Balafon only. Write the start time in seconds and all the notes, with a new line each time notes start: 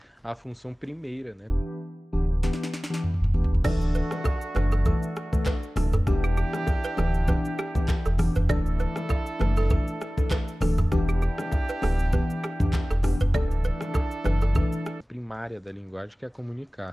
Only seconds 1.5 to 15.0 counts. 3.65 D5
3.95 B4
4.25 A4
4.56 B4
4.72 A4
4.86 A4
5.47 B4
5.77 A4
5.94 A4
6.24 G4
6.38 G4
6.85 B4
6.98 A4
7.29 B4
7.59 G4
8.06 A4
8.36 B4
8.50 D5
8.80 B4
9.10 A4
9.41 B4
9.57 A4
9.71 A4
10.32 B4
10.62 A4
10.79 A4
11.09 G4
11.22 G4
11.69 B4
11.83 A4
12.13 B4
12.44 G4
12.91 A4
13.21 B4
13.35 D5
13.65 B4
13.95 A4
14.25 B4
14.42 A4
14.56 A4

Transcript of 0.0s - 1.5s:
a função primeira, né?